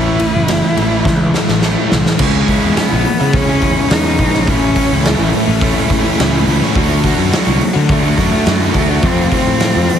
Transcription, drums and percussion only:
0.20 ride
0.48 snare, ride
0.77 ride
1.05 kick, snare
1.34 snare
1.48 snare
1.62 snare
1.92 snare
2.06 snare
2.19 kick, crash
2.48 kick, open hi-hat
2.77 snare, open hi-hat
3.05 open hi-hat
3.33 kick, open hi-hat
3.62 kick, open hi-hat
3.90 snare, open hi-hat
4.19 kick, open hi-hat
4.34 snare
4.47 kick, open hi-hat
4.76 kick, open hi-hat
5.05 snare, open hi-hat
5.33 open hi-hat
5.61 kick, open hi-hat
5.90 kick, snare, open hi-hat
6.19 snare, open hi-hat
6.48 open hi-hat
6.63 snare
6.75 kick, open hi-hat
7.04 kick, open hi-hat
7.33 snare, open hi-hat
7.61 open hi-hat
7.89 kick, open hi-hat
8.18 kick, snare, open hi-hat
8.46 snare, open hi-hat
8.74 kick, open hi-hat
9.03 kick, open hi-hat
9.32 kick, open hi-hat
9.60 snare, open hi-hat
9.89 open hi-hat

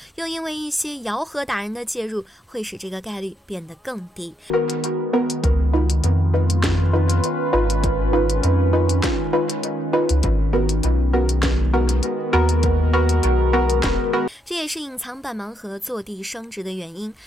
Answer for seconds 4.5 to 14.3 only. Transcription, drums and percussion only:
4.70 closed hi-hat
4.84 closed hi-hat
5.30 closed hi-hat
5.44 kick, closed hi-hat
5.90 closed hi-hat
6.04 closed hi-hat
6.50 closed hi-hat
6.64 kick, snare, closed hi-hat
7.10 closed hi-hat
7.24 closed hi-hat
7.70 closed hi-hat
7.84 kick, closed hi-hat
8.30 closed hi-hat
8.43 closed hi-hat
8.89 closed hi-hat
9.04 kick, snare, closed hi-hat
9.50 closed hi-hat
9.63 closed hi-hat
10.09 closed hi-hat
10.23 kick, closed hi-hat
10.69 closed hi-hat
10.83 closed hi-hat
11.29 closed hi-hat
11.43 kick, snare, closed hi-hat
11.89 closed hi-hat
12.03 closed hi-hat
12.49 closed hi-hat
12.63 kick, closed hi-hat
13.09 closed hi-hat
13.23 closed hi-hat
13.70 closed hi-hat
13.83 kick, snare, closed hi-hat

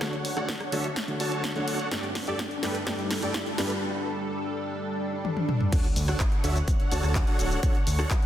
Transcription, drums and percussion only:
0.01 kick, cross-stick, snare, closed hi-hat
0.13 closed hi-hat
0.25 open hi-hat
0.37 cross-stick, closed hi-hat
0.49 kick, snare, closed hi-hat
0.61 cross-stick, closed hi-hat
0.72 open hi-hat
0.84 closed hi-hat
0.96 kick, snare, closed hi-hat
1.08 closed hi-hat
1.20 open hi-hat
1.32 closed hi-hat
1.44 kick, snare, closed hi-hat
1.56 closed hi-hat
1.68 open hi-hat
1.80 closed hi-hat
1.92 kick, snare, closed hi-hat
2.03 closed hi-hat
2.15 snare, open hi-hat
2.27 closed hi-hat
2.39 kick, snare, closed hi-hat
2.51 closed hi-hat
2.63 snare, open hi-hat
2.75 closed hi-hat
2.87 kick, snare, closed hi-hat
2.99 closed hi-hat
3.11 snare, open hi-hat
3.22 closed hi-hat
3.34 kick, snare, closed hi-hat
3.46 closed hi-hat
3.58 snare, open hi-hat
3.70 closed hi-hat
5.25 high tom
5.37 high tom
5.49 mid tom
5.61 mid tom
5.72 kick, closed hi-hat, crash, shaker
5.84 closed hi-hat
5.96 open hi-hat, shaker
6.08 cross-stick, shaker
6.20 kick, clap, closed hi-hat, shaker
6.32 closed hi-hat
6.44 open hi-hat, shaker
6.56 closed hi-hat, shaker
6.68 kick, closed hi-hat, shaker
6.80 closed hi-hat
6.92 open hi-hat, shaker
7.03 cross-stick, closed hi-hat, shaker
7.15 kick, clap, closed hi-hat, shaker
7.27 closed hi-hat
7.39 open hi-hat, shaker
7.51 closed hi-hat, shaker
7.63 kick, closed hi-hat, shaker
7.75 closed hi-hat
7.87 open hi-hat, shaker
7.99 cross-stick, shaker
8.11 kick, clap, closed hi-hat, shaker

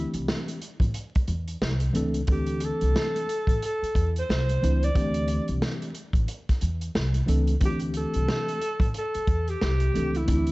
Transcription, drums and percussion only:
0.14 closed hi-hat
0.28 snare
0.48 closed hi-hat
0.62 closed hi-hat
0.80 kick, closed hi-hat
0.94 closed hi-hat
1.15 kick, closed hi-hat
1.28 closed hi-hat
1.48 closed hi-hat
1.62 snare
1.80 closed hi-hat
1.95 closed hi-hat
2.14 closed hi-hat
2.27 kick, closed hi-hat
2.46 closed hi-hat
2.60 closed hi-hat
2.81 closed hi-hat
2.96 snare
3.16 closed hi-hat
3.29 closed hi-hat
3.47 kick, closed hi-hat
3.62 closed hi-hat
3.84 closed hi-hat
3.95 kick, closed hi-hat
4.16 closed hi-hat
4.30 snare
4.49 closed hi-hat
4.64 closed hi-hat
4.83 closed hi-hat
4.95 kick, closed hi-hat
5.14 closed hi-hat
5.28 closed hi-hat
5.48 closed hi-hat
5.62 snare
5.82 closed hi-hat
5.95 closed hi-hat
6.13 kick, closed hi-hat
6.28 closed hi-hat
6.49 kick, snare, closed hi-hat
6.61 closed hi-hat
6.81 closed hi-hat
6.95 snare
7.14 closed hi-hat
7.28 closed hi-hat
7.47 closed hi-hat
7.61 kick, closed hi-hat
7.80 closed hi-hat
7.94 closed hi-hat
8.14 closed hi-hat
8.28 snare
8.48 closed hi-hat
8.61 closed hi-hat
8.80 kick, closed hi-hat
8.94 closed hi-hat
9.14 closed hi-hat
9.27 kick, closed hi-hat
9.48 closed hi-hat
9.61 snare
9.80 closed hi-hat
9.95 closed hi-hat
10.15 closed hi-hat
10.28 kick, closed hi-hat
10.47 closed hi-hat

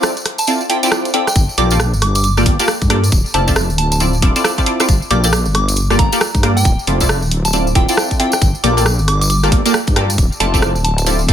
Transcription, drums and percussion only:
0.03 cross-stick, tambourine
0.17 closed hi-hat, tambourine
0.26 cross-stick, open hi-hat
0.38 closed hi-hat, tambourine
0.47 closed hi-hat, tambourine
0.61 tambourine
0.70 open hi-hat
0.83 closed hi-hat, tambourine
0.92 cross-stick, tambourine
1.05 closed hi-hat, tambourine
1.14 open hi-hat
1.27 cross-stick, closed hi-hat, tambourine
1.35 kick, closed hi-hat, tambourine
1.49 tambourine
1.58 open hi-hat
1.70 tambourine
1.80 cross-stick, tambourine
1.94 tambourine
2.02 cross-stick, open hi-hat
2.15 closed hi-hat, tambourine
2.23 closed hi-hat, tambourine
2.37 cross-stick, tambourine
2.46 kick, open hi-hat
2.59 closed hi-hat, tambourine
2.68 cross-stick, tambourine
2.82 kick, closed hi-hat, tambourine
2.90 cross-stick, open hi-hat
3.04 closed hi-hat, tambourine
3.12 kick, closed hi-hat, tambourine
3.26 tambourine
3.34 open hi-hat
3.48 kick, tambourine
3.56 cross-stick, tambourine
3.70 tambourine
3.78 open hi-hat
3.92 closed hi-hat, tambourine
4.00 closed hi-hat, tambourine
4.13 tambourine
4.22 kick, open hi-hat
4.36 closed hi-hat, tambourine
4.44 cross-stick, tambourine
4.58 kick, closed hi-hat, tambourine
4.66 open hi-hat
4.80 cross-stick, closed hi-hat, tambourine
4.88 kick, closed hi-hat, tambourine
5.02 tambourine
5.11 open hi-hat
5.24 tambourine
5.33 cross-stick, tambourine
5.45 tambourine
5.55 cross-stick, open hi-hat
5.68 closed hi-hat, tambourine
5.76 closed hi-hat, tambourine
5.90 cross-stick, tambourine
5.99 kick, open hi-hat
6.12 closed hi-hat, tambourine
6.21 cross-stick, tambourine
6.34 kick, closed hi-hat, tambourine
6.43 cross-stick, open hi-hat
6.57 closed hi-hat, tambourine
6.65 kick, closed hi-hat, tambourine
6.79 tambourine
6.87 open hi-hat
7.00 kick, tambourine
7.09 cross-stick, tambourine
7.22 tambourine
7.31 open hi-hat
7.45 closed hi-hat, tambourine
7.53 closed hi-hat, tambourine
7.67 tambourine
7.75 kick, open hi-hat
7.88 closed hi-hat, tambourine
7.97 cross-stick, tambourine
8.11 kick, closed hi-hat, tambourine
8.20 open hi-hat
8.32 cross-stick, closed hi-hat, tambourine
8.41 kick, closed hi-hat, tambourine
8.55 tambourine
8.64 open hi-hat
8.78 tambourine
8.86 cross-stick, tambourine
8.99 tambourine
9.08 cross-stick, open hi-hat
9.21 closed hi-hat, tambourine
9.30 closed hi-hat, tambourine
9.43 cross-stick, tambourine
9.52 kick, open hi-hat
9.66 closed hi-hat, tambourine
9.74 cross-stick, tambourine
9.87 kick, closed hi-hat, tambourine
9.96 cross-stick, open hi-hat
10.10 closed hi-hat, tambourine
10.18 kick, closed hi-hat, tambourine
10.32 tambourine
10.40 open hi-hat
10.54 kick, tambourine
10.62 cross-stick, tambourine
10.75 tambourine
10.85 open hi-hat
10.98 closed hi-hat, tambourine
11.06 closed hi-hat, tambourine
11.19 tambourine
11.28 kick, open hi-hat

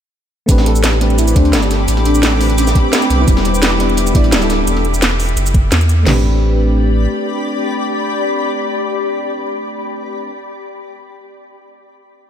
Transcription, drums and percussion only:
0.49 kick, closed hi-hat, shaker
0.58 snare
0.66 closed hi-hat
0.76 shaker
0.84 snare, closed hi-hat, shaker
0.93 snare
1.01 snare, closed hi-hat
1.10 closed hi-hat
1.18 closed hi-hat, shaker
1.28 closed hi-hat, shaker
1.36 kick, closed hi-hat
1.45 closed hi-hat
1.53 snare, closed hi-hat, shaker
1.62 snare, shaker
1.71 snare, closed hi-hat, shaker
1.88 closed hi-hat, shaker
1.97 snare
2.05 closed hi-hat
2.15 closed hi-hat, shaker
2.23 snare, closed hi-hat, shaker
2.32 snare
2.41 closed hi-hat, open hi-hat, shaker
2.50 closed hi-hat
2.58 closed hi-hat, shaker
2.67 snare, closed hi-hat, shaker
2.75 kick, closed hi-hat
2.93 snare, closed hi-hat, shaker
3.02 closed hi-hat, shaker
3.10 closed hi-hat, shaker
3.28 kick, closed hi-hat, shaker
3.37 snare
3.45 closed hi-hat
3.55 shaker
3.62 snare, closed hi-hat, shaker
3.72 snare
3.80 snare, closed hi-hat
3.89 closed hi-hat
3.97 closed hi-hat, shaker
4.07 closed hi-hat, shaker
4.15 kick, closed hi-hat
4.24 closed hi-hat
4.32 snare, closed hi-hat, shaker
4.42 snare, shaker
4.50 snare, closed hi-hat, shaker
4.67 closed hi-hat, shaker
4.77 snare
4.85 closed hi-hat
4.94 closed hi-hat, shaker
5.02 snare, closed hi-hat, shaker
5.11 snare
5.20 open hi-hat, shaker
5.29 closed hi-hat
5.37 closed hi-hat, shaker
5.46 closed hi-hat, shaker
5.54 kick, closed hi-hat
5.72 snare, closed hi-hat, shaker
5.81 closed hi-hat, shaker
5.89 closed hi-hat, shaker
6.07 snare, floor tom, crash

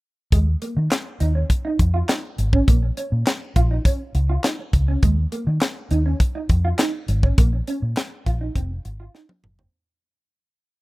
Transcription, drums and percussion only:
0.32 kick, closed hi-hat
0.62 closed hi-hat
0.91 snare, clap, closed hi-hat
1.20 closed hi-hat
1.50 kick, closed hi-hat
1.79 kick, closed hi-hat
2.09 snare, clap, closed hi-hat
2.38 closed hi-hat
2.53 kick
2.68 kick, closed hi-hat
2.97 closed hi-hat
3.27 snare, clap, closed hi-hat
3.56 kick, closed hi-hat
3.85 kick, closed hi-hat
4.15 closed hi-hat
4.44 snare, clap, closed hi-hat
4.73 kick, closed hi-hat
5.03 kick, closed hi-hat
5.32 closed hi-hat
5.61 snare, clap, closed hi-hat
5.91 closed hi-hat
6.20 kick, closed hi-hat
6.49 kick, closed hi-hat
6.79 snare, clap, closed hi-hat
7.08 closed hi-hat
7.23 kick
7.38 kick, closed hi-hat
7.67 closed hi-hat
7.97 snare, clap, closed hi-hat
8.26 kick, closed hi-hat
8.55 kick, closed hi-hat
8.85 closed hi-hat
9.15 snare
9.29 high tom
9.44 mid tom
9.59 floor tom

